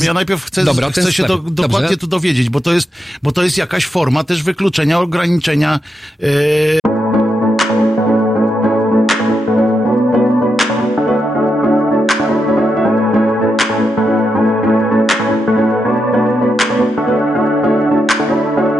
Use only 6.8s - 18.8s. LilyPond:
<<
  \new Staff \with { instrumentName = "Supersaw synth" } { \time 4/4 \key a \major \tempo 4 = 160 <a a' b' cis'' gis''>8. <a a' b' cis'' gis''>8. <a a' b' cis'' a''>16 r8 <a a' b' cis'' gis''>16 r8 <a a' b' cis'' fis''>4 | <a a' b' cis'' gis''>8. <a a' b' cis'' gis''>8. <a a' b' cis'' a''>16 r8 <a a' b' cis'' gis''>16 r8 <a a' b' cis'' fis''>4 | <b b' cis'' d'' a''>8. <b b' cis'' d'' a''>8. <b b' cis'' d'' b''>16 r8 <b b' cis'' d'' a''>16 r8 <d' a' cis'' e'' fis''>4 | <d' a' cis'' e'' fis''>8. <d' a' cis'' e'' fis''>8. <d' a' cis'' e'' a''>16 r8 <d' a' cis'' e'' fis''>16 <d' a' cis'' e'' b''>8. <d' a' cis'' e'' fis''>8. |
<a a' b' cis'' gis''>8. <a a' b' cis'' gis''>8. <a a' b' cis'' a''>16 r8 <a a' b' cis'' gis''>16 r8 <a a' b' cis'' fis''>4 | <a a' b' cis'' gis''>8. <a a' b' cis'' gis''>8. <a a' b' cis'' a''>16 r8 <a a' b' cis'' gis''>16 r8 <a a' b' cis'' fis''>4 | <b b' cis'' d'' a''>8. <b b' cis'' d'' a''>8. <b b' cis'' d'' b''>16 r8 <b b' cis'' d'' a''>16 r8 <d' a' cis'' e'' fis''>4 | <d' a' cis'' e'' fis''>8. <d' a' cis'' e'' fis''>8. <d' a' cis'' e'' a''>16 r8 <d' a' cis'' e'' fis''>16 <d' a' cis'' e'' b''>8. <d' a' cis'' e'' fis''>8. | }
  \new Staff \with { instrumentName = "Grand piano" } { \time 4/4 \key a \major <a cis' e' gis' cis''>16 r8 <a cis' e' gis' cis''>16 r8 <a cis' e' gis' cis''>4 <a cis' e' gis' cis''>16 r8 <a cis' e' gis' cis''>16 r8 | <a cis' e' gis' cis''>16 r8 <a cis' e' gis' cis''>16 r8 <a cis' e' gis' cis''>4 <a cis' e' gis' cis''>16 r8 <a cis' e' gis' cis''>16 r8 | <a b d' fis' b'>16 r8 <a b d' fis' b'>16 r8 <a b d' fis' b'>4 <a b d' fis' b'>16 r8 <a b d' fis' b'>16 r8 | <a d' e' fis' cis''>16 r8 <a d' e' fis' cis''>16 r8 <a d' e' fis' cis''>4 <a d' e' fis' cis''>16 r16 <a d' e' fis' cis''>16 <a d' e' fis' cis''>16 r16 <a d' e' fis' e''>16 |
<a cis' e' gis' cis''>16 r8 <a cis' e' gis' cis''>16 r8 <a cis' e' gis' cis''>4 <a cis' e' gis' cis''>16 r8 <a cis' e' gis' cis''>16 r8 | <a cis' e' gis' cis''>16 r8 <a cis' e' gis' cis''>16 r8 <a cis' e' gis' cis''>4 <a cis' e' gis' cis''>16 r8 <a cis' e' gis' cis''>16 r8 | <a b d' fis' b'>16 r8 <a b d' fis' b'>16 r8 <a b d' fis' b'>4 <a b d' fis' b'>16 r8 <a b d' fis' b'>16 r8 | <a d' e' fis' cis''>16 r8 <a d' e' fis' cis''>16 r8 <a d' e' fis' cis''>4 <a d' e' fis' cis''>16 r8 <a d' e' fis' cis''>16 r8 | }
  \new DrumStaff \with { instrumentName = "Drums" } \drummode { \time 4/4 r4 r4 hc4 r4 | r4 r4 hc4 r4 | r4 r4 hc4 r4 | r4 r4 hc4 r4 |
r4 r4 hc4 r4 | r4 r4 hc4 r4 | r4 r4 hc4 r4 | r4 r4 hc4 r4 | }
>>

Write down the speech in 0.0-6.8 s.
Ja najpierw chcę, Dobra, chcę się do, sklep. dokładnie Dobrze. tu dowiedzieć, bo to jest, bo to jest jakaś forma też wykluczenia, ograniczenia e,